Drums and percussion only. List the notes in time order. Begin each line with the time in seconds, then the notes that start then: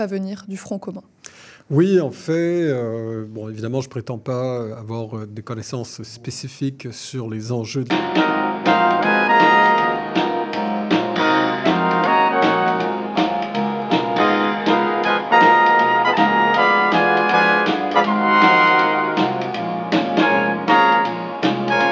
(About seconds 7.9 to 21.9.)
7.90 kick, snare, hi-hat pedal, ride
8.15 snare, ride
8.65 kick, snare, hi-hat pedal, ride
8.90 ride
9.02 kick, ride
9.40 kick, snare, hi-hat pedal, ride
9.65 ride
9.78 kick, ride
10.15 kick, snare, hi-hat pedal, ride
10.53 kick, ride
10.90 kick, snare, hi-hat pedal, ride
11.16 kick, crash
11.65 kick, snare, hi-hat pedal, ride
11.91 kick, ride
12.03 kick, ride
12.41 kick, snare, hi-hat pedal, ride
12.66 kick, ride
12.79 kick, ride
13.16 kick, snare, hi-hat pedal, ride
13.42 ride
13.54 kick, ride
13.91 kick, snare, hi-hat pedal, ride
14.16 kick, crash
14.66 kick, snare, hi-hat pedal, ride
15.03 kick, ride
15.40 kick, snare, hi-hat pedal, ride
15.66 ride
15.79 kick, ride
16.16 kick, snare, hi-hat pedal, ride
16.54 kick, ride
16.92 kick, snare, hi-hat pedal, ride
17.17 ride
17.29 kick, ride
17.66 kick, snare, hi-hat pedal, ride
17.91 ride
18.04 kick, ride
18.41 kick, snare, hi-hat pedal, ride
18.67 ride
18.79 kick, ride
19.17 kick, snare, hi-hat pedal, ride
19.41 ride
19.54 kick, ride
19.92 kick, snare, hi-hat pedal, ride
20.17 snare, ride
20.67 kick, snare, hi-hat pedal, ride
20.92 ride
21.05 kick, ride
21.43 kick, snare, hi-hat pedal, ride
21.68 ride
21.80 kick, ride